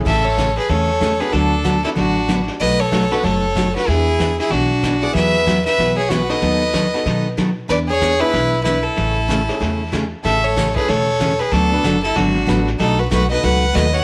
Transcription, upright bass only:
X:1
M:4/4
L:1/8
Q:"Swing" 1/4=188
K:A
V:1 name="Upright bass" clef=bass
A,,,4 E,,4 | D,,4 A,,,4 | B,,,4 F,,,4 | E,,4 B,,,4 |
E,,4 B,,,4 | ^D,,4 B,,4 | E,,4 B,,,4 | A,,,4 E,,4 |
A,,,4 E,,,4 | D,,2 F,,,2 G,,,2 A,,,2 | B,,,2 B,,,2 C,,2 ^D,,2 |]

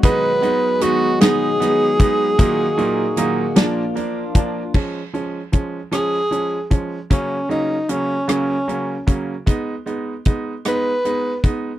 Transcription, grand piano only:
X:1
M:6/8
L:1/8
Q:3/8=51
K:Dbmix
V:1 name="Grand piano"
[^G,=B,^D] [G,B,D] [G,B,D] [G,B,D] [B,D] [G,B,D] | [B,,G,B,E] [B,,G,B,E] [B,,G,B,E] [F,B,=D] [B,D] [F,B,D] | [F,A,D] [F,A,D] [F,A,D] [F,A,D] [F,A,D] [F,A,D] | [D,G,B,D] [D,G,B,D] [D,G,B,D] [D,G,B,D] [D,G,B,D] [D,G,B,D] |
[^G,=B,^D] [G,B,D] [G,B,D] [G,B,D] [G,B,D] [G,B,D] |]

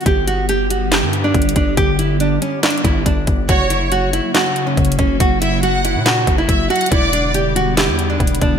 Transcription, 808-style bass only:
X:1
M:4/4
L:1/16
Q:1/4=140
K:F#phr
V:1 name="808-style bass" clef=bass
G,,,8- G,,, G,,3 G,,,2 G,,,2 | G,,,6 z4 G,,,2 G,,,2 G,,,2 | F,,,6- F,,, z4 z F,,,2 F,,,2 | F,,,6- F,,, ^A,,3 F,,,2 F,,,2 z2 |
E,,,8- E,,, E,,3 E,,,2 E,,,2 |]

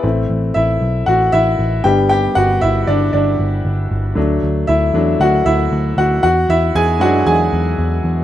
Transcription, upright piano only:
X:1
M:4/4
L:1/8
Q:1/4=116
K:G
V:1 name="Upright piano"
z2 [Ee]2 [Ff] [Ee]2 [Gg] | [Gg] [Ff] [Ee] [Dd] [Dd]3 z | z2 [Ee]2 [Ff] [Ee]2 [Ff] | [Ff] [Ee] [^G^g] [Ff] [Gg]3 z |]
V:2 name="Upright piano"
[A,CE] z6 [G,B,D]- | [G,B,D]2 z6 | [F,A,D]3 [F,A,D] z4 | z3 [F,^G,D] z4 |]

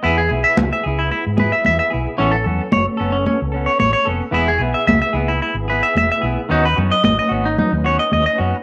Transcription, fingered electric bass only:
X:1
M:4/4
L:1/16
Q:1/4=111
K:E
V:1 name="Fingered electric bass" clef=bass
E,,2 B,,, z C,, z C,,2 z G,,2 z E,, z B,,, z | A,,,2 E,, z F,,, z F,,,2 z C,,2 z A,,, z =F,,, z | E,,,2 B,,, z C,, z C,,2 z G,,,2 z E,,, z B,,, z | D,,2 F,, z G,,, z G,,,2 z D,,2 z D,, z F,, z |]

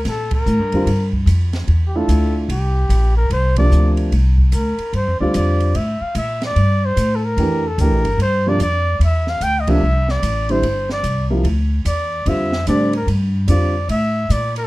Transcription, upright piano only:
X:1
M:4/4
L:1/8
Q:"Swing" 1/4=147
K:Gdor
V:1 name="Upright piano"
z3 [D,G,CF] z4 | z [A,DEF]3 z4 | z [C,F,B,D]3 z4 | z [D,G,CF]3 z4 |
z4 [E,A,DG] z [E,A,DG] z | z [C,F,B,D] z4 z [C,F,B,D] | z3 [D,G,CE] z3 [C,F,B,E] | z4 [D,G,CF] z [D,G,CD] z |
z2 [D,G,CF] z4 z |]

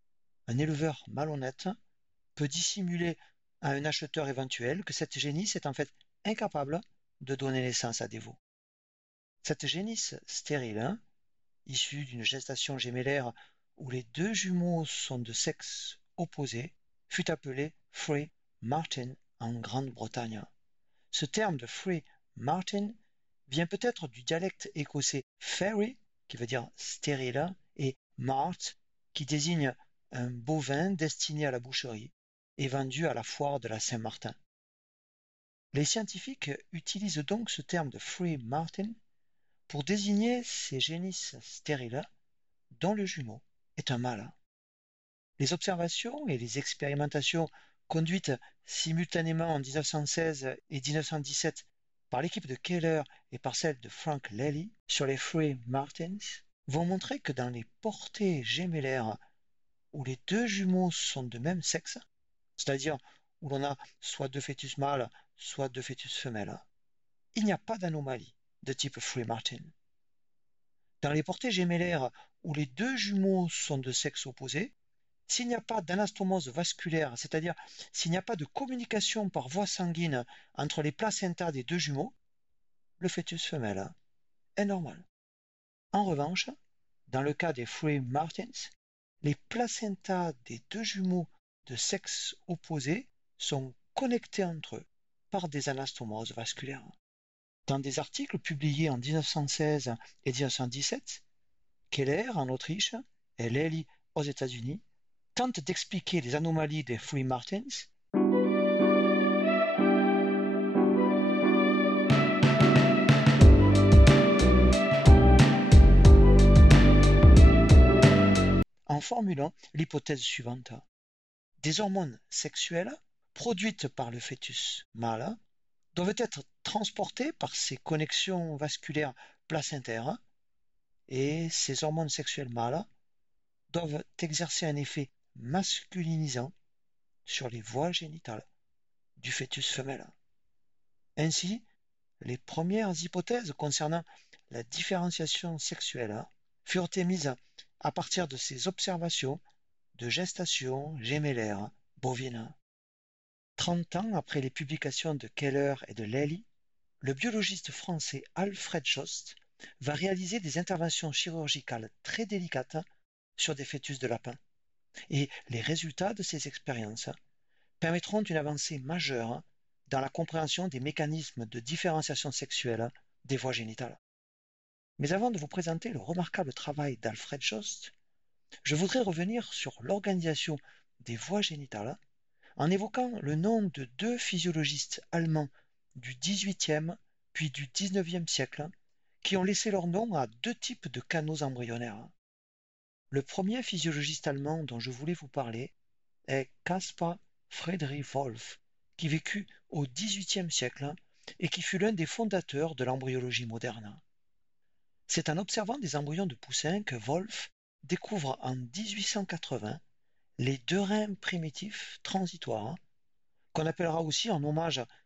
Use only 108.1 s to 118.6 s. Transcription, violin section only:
X:1
M:4/4
L:1/16
Q:"Swing 16ths" 1/4=91
K:Em
V:1 name="Violin section"
z [Bb] [dd']6 [ee']2 [Gg]3 z3 | z [Bb] [dd']6 [ee']2 [ee']6 | z [Bb] [dd']6 [ee']2 [Gg]3 z3 | z [Bb] [dd']6 [ee']2 [ee']6 |]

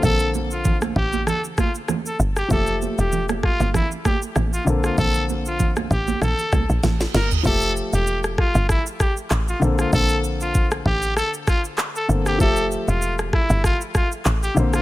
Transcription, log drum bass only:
X:1
M:4/4
L:1/16
Q:"Swing 16ths" 1/4=97
K:F
V:1 name="Log drum bass" clef=bass
B,,,6 A,,,3 z4 z G,,,2 | F,,,3 E,,,4 G,,,2 z3 A,,,2 B,,,2 | B,,,6 A,,,2 B,,, z C,, B,,, A,,,2 G,,,2 | F,,,3 E,,,4 G,,,2 z3 A,,,2 B,,,2 |
B,,,6 A,,,3 z4 z G,,,2 | F,,,3 E,,,4 G,,,2 z3 A,,,2 B,,,2 |]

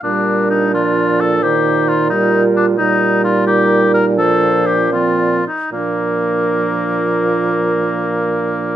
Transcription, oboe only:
X:1
M:6/8
L:1/8
Q:3/8=84
K:Bb
V:1 name="Oboe"
D2 E F2 A | G2 F E2 D | E2 F G2 B | A2 G F2 E |
B,6- | B,6 |]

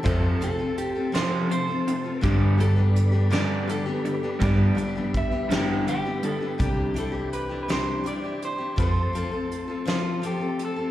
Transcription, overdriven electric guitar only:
X:1
M:6/8
L:1/8
Q:3/8=55
K:C
V:1 name="Overdriven electric guitar" clef=bass
[F,,C,F,] [F,,C,] z [F,,C,F,] [F,,C,] [F,,C,] | [G,,D,G,] [G,,D,] z [G,,D,G,] [G,,D,] [G,,D,] | [G,,D,G,] [G,,D,] z [G,,D,G,] [G,,D,] [G,,D,] | z6 |
z6 |]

